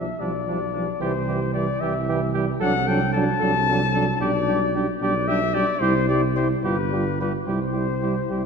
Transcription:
Already playing: B1 E5
0.19 B1 F3 G3 D4 D5
0.47 F3 G3 D4
0.73 F3 G3 D4
1.01 C2 E3 G3 G4 C5
1.27 E3 G3 G4
1.53 E3 G3 G4 D5
1.81 C2 E3 G3 G4 E5
2.08 E3 G3 G4
2.34 E3 G3 G4
2.60 C2 F#3 D4 A4 F#5
2.87 F#3 D4 A4 G5
3.13 F#3 D4 A4 A5
3.40 C2 F#3 D4 A4
3.68 F#3 D4 A4
3.93 F#3 D4 A4
4.20 B1 G3 D4 G4 D5
4.48 G3 D4 G4
4.74 G3 D4 G4
5.01 B1 G3 D4 G4 D5
5.27 G3 D4 G4 E5
5.53 G3 D4 G4 D5
5.80 C2 G3 E4 G4 C5
6.08 G3 E4 G4 D5
6.35 G3 E4 G4 C5
6.63 G1 G3 F4 G4 B4
6.91 G3 F4 G4
7.19 G3 F4 G4 B4
7.47 C2 G3 E4 G4 C5
7.73 G3 E4 G4
8.02 G3 E4 G4
8.30 C2 G3 E4 G4

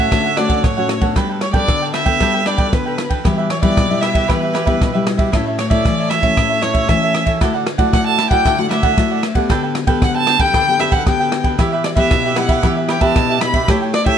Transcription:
Already playing: C#5 E5
0.00 A4
0.11 D3 A3 C#4 D4 F#4 A4 C#5 F#5, kick, cross-stick, ride
0.24 A4 C#5 F#5
0.36 A3 C#4 D4 F#4 A4 C#5 D5 F#5, cross-stick, ride
0.48 A4 C#5 F#5, kick, ride
0.57 D5
0.64 A2 C#5, kick, cross-stick, ride
0.77 A3 C#4 F#4 A4 C#5 F#5
0.89 muted cavaquinho stroke, cross-stick, ride
1.01 B3 D4 A4 C#5 F#5, kick, ride
1.15 G3 D4 A4 B4 G5, kick, cross-stick, ride
1.29 A4 B4 G5
1.41 C#5, muted cavaquinho stroke, cross-stick, ride
1.53 B3 D4 A4 B4 D5 G5, kick, ride
1.68 D3, kick, cross-stick, ride
1.82 A4 B4 G5
1.93 D4 A4 B4 E5 G5, cross-stick, ride
2.05 B3 D4 A4 B4 G5, kick, ride
2.20 G3 D4 A4 B4 G5, kick, cross-stick, ride
2.34 A4 B4 G5
2.45 B3 D4 A4 B4 D5 G5, cross-stick, ride
2.57 A4 B4 G5, kick, ride
2.72 D3 B3 D4 A4 B4, kick, cross-stick, ride
2.86 A4 B4 G5
2.98 muted cavaquinho stroke, cross-stick, ride
3.10 A4 B4 G5, kick, ride
3.24 E3 G3 B3 E4 G4 B4 E5, kick, cross-stick, ride
3.38 G4 B4 E5
3.50 C#5, cross-stick, ride
3.62 G3 B3 E4 G4 B4 D5 E5, kick, ride
3.77 B2, kick, cross-stick, ride
3.90 G3 B3 E4 G4 B4 E5
4.01 E4 G4 B4 E5, cross-stick, ride
4.13 G4 B4 E5, kick, ride
4.28 E3 G3 B3 E4 G4 B4 E5, kick, cross-stick, ride
4.42 G4 B4 E5
4.53 E4 G4 B4 E5, cross-stick, ride
4.66 G3 B3 E4 G4 B4 E5, kick, ride
4.81 B2, kick, cross-stick, ride
4.94 G3 B3 E4 G4 B4 E5
5.06 muted cavaquinho stroke, cross-stick, ride
5.18 G4 B4 E5, kick, ride
5.32 A2 A3 C#4 E4 A4 C#5 E5, kick, cross-stick, ride
5.46 A4 C#5 E5
5.58 C#5, muted cavaquinho stroke, cross-stick, ride
5.70 A3 E4 A4 C#5 D5 E5, kick, ride
5.85 E3, kick, cross-stick, ride
5.98 A4 C#5 E5
6.10 E4 A4 C#5 E5, cross-stick, ride
6.22 A3 C#4 E4 A4 C#5 E5, kick, ride
6.36 A2 E4 A4 C#5 E5, kick, cross-stick, ride
6.50 A4 C#5 E5
6.61 A3 C#4 E4 A4 C#5 E5, cross-stick, ride
6.74 A4 C#5 E5, kick, ride
6.89 E3 A3 C#4 E4 E5, kick, cross-stick, ride
7.02 A4 C#5 E5
7.14 muted cavaquinho stroke, cross-stick, ride
7.26 A4 C#5 E5, kick, ride
7.41 D3 A3 E4 F#4 A4 D5 F#5, kick, cross-stick, ride
7.54 A4 D5 F#5
7.66 muted cavaquinho stroke, cross-stick, ride
7.78 A3 E4 F#4 A4 D5 F#5, kick, ride
7.93 A3 F#5, kick, cross-stick, ride
8.06 A4 D5 F#5 A5
8.18 E4 A4 D5 F#5, cross-stick, ride
8.30 A3 E4 F#4 A4 D5 F#5 G5, kick, ride
8.45 D3 E4 A4 D5 F#5, kick, cross-stick, ride
8.58 A3 E4 F#4 A4 D5 F#5
8.70 A3 E4 F#4 A4 D5 E5 F#5, cross-stick, ride
8.83 A4 D5 F#5, kick, ride
8.97 A3 E4 F#4, kick, cross-stick, ride
9.11 A4 D5 F#5
9.23 muted cavaquinho stroke, cross-stick, ride
9.35 B3 G4 A4 D5 F#5, kick, ride
9.49 D3 D4 A4 B4 G5, kick, cross-stick, ride
9.63 A4 B4 G5
9.75 muted cavaquinho stroke, cross-stick, ride
9.87 B3 G4 A4 B4 G5, kick, ride
10.02 D3 F#5, kick, cross-stick, ride
10.15 A4 B4 G5 A5
10.27 D4 A4 B4 G5, cross-stick, ride
10.39 B3 G4 A4 B4 G5, kick, ride
10.53 D3 D4 A4 B4 G5, kick, cross-stick, ride
10.67 B3 G4 A4 G5
10.79 B3 D4 G4 A4 B4 E5 G5, cross-stick, ride
10.91 A4 B4 F#5 G5, kick, ride
11.07 D3 B3 G4 A4 G5, kick, cross-stick, ride
11.20 A4 B4 G5
11.32 muted cavaquinho stroke, cross-stick, ride
11.44 A4 B4 G5, kick, ride
11.58 E3 B3 E4 G4 B4 E5, kick, cross-stick, ride
11.72 G4 B4 E5
11.84 D5, muted cavaquinho stroke, cross-stick, ride
11.95 B3 E4 G4 B4 E5, kick, ride
12.11 B2, kick, cross-stick, ride
12.24 G4 B4 E5
12.36 B3 E4 G4 B4 E5 F#5, cross-stick, ride
12.48 G4 B4 E5, kick, ride
12.63 E3 B3 E4 G4 B4 E5, kick, cross-stick, ride
12.77 G4 B4 E5
12.88 E4 G4 B4 E5 G5, cross-stick, ride
13.01 B3 E4 G4 B4 E5 A5, kick, ride
13.16 B2, kick, cross-stick, ride
13.29 G4 B4 E5
13.41 B3 E4 G4 B5, cross-stick, ride
13.54 G4 B4 E5, kick, ride
13.68 A3 E4 G4 A4 C#5 G5, kick, cross-stick, ride
13.82 A4 C#5 G5
13.93 D5, muted cavaquinho stroke, cross-stick, ride
14.06 E4 G4 A4 C#5 E5 G5, kick, ride

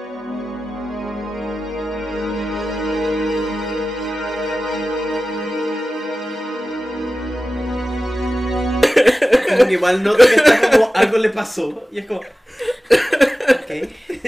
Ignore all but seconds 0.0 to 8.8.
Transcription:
Already playing: G#1 G#3 B3 D#4 F#4 A#4 C#5
0.97 B4
5.93 B1 B3
6.30 F#4
6.47 C#5

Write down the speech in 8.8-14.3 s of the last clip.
Como que igual noto que está como algo le pasó. Y es como. Ok.